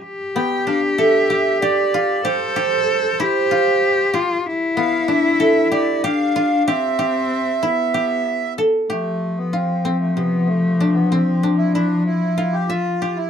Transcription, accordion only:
X:1
M:7/8
L:1/16
Q:1/4=95
K:Flyd
V:1 name="Accordion"
z2 g2 f2 e4 d4 | c12 z2 | z2 f2 e4 d2 f4 | e12 z2 |
A,3 B, C3 A, B,2 A,3 B, | C3 E D2 E3 G F3 E |]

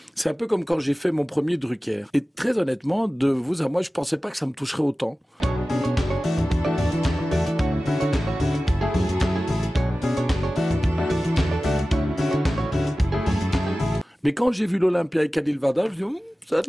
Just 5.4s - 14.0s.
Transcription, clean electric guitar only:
X:1
M:4/4
L:1/16
Q:1/4=111
K:Bdor
V:1 name="Clean electric guitar"
[DGc]2 z [DGc] z [DGc]2 z2 [FAd] [FAd] z3 [FAd] [FAd] | [EFc]2 z [EFc] z [EFc]2 z2 [A,EG] [A,EG] z2 [A,EG]2 z | [DGc]2 z [DGc] z [DGc]2 z3 [FAd]2 z [FAd] [FAd] z | [EFc]2 z [EFc] z [EFc]2 z2 [A,EG] [A,EG] z2 [A,EG]2 z |]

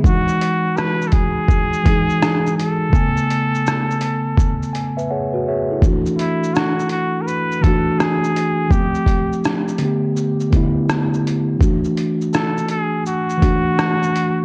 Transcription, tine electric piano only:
X:1
M:4/4
L:1/16
Q:"Swing 16ths" 1/4=83
K:Alyd
V:1 name="Tine electric piano"
z16 | z8 z2 g [Be] [Gcf] [FB] [Gce] [EA]- | [K:A] [EA] z12 z3 | z16 |
z16 |]
V:2 name="Tine electric piano"
[E,G,DF]8 z2 [E,G,DG]6 | [C,A,B,g]8 z8 | [K:A] [E,A,DF]8 z2 [E,A,DF]6 | [=F,A,B,=C=G]6 [D,A,B,G]4 [D,A,B,E]6 |
[E,A,DF]8 z2 [E,A,DF]6 |]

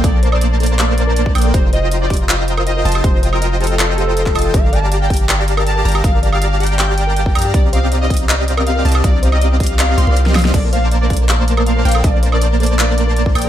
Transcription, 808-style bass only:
X:1
M:4/4
L:1/16
Q:1/4=160
K:Bb
V:1 name="808-style bass" clef=bass
B,,,12- B,,,2 B,,,2 | z12 z2 F,,,2 | F,,,12- F,,,2 F,,,2 | G,,,12- G,,,2 G,,,2 |
G,,,12- G,,,2 G,,2 | C,,12- C,,2 C,,2 | C,,8- C,,2 C,, C,,4- C,, | B,,,12- B,,,2 B,,,2 |
B,,,12- B,,,2 B,,,2 |]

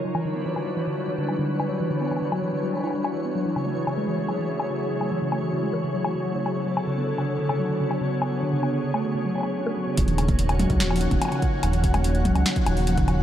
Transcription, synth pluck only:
X:1
M:4/4
L:1/16
Q:1/4=145
K:Cblyd
V:1 name="Synth pluck" clef=bass
^F, =E, =D, =B, E, D, F, E, D, F, E, D, F, D, F, D, | ^F, =E, =D, =B, E, D, F, E, D, F, E, =E =G, =D E, B, | G, _F, D, =A, F, D, _A, F, D, G, F, D, G, D, G, D, | G, _F, D, =A, F, D, _A, F, D, G, F, D, G, D, ^F, ^C, |
^F, =D, ^C, =B, D, C, =A, D, C, F, D, C, F, C, F, C, | ^F, =D, ^C, =B, D, C, =A, D, C, F, D, F, ^C A, F, C, | F, E, D, B, E, D, G, E, D, F, E, D, F, D, F, D, | F, E, D, B, E, D, G, E, D, F, E, D, F, D, F, D, |]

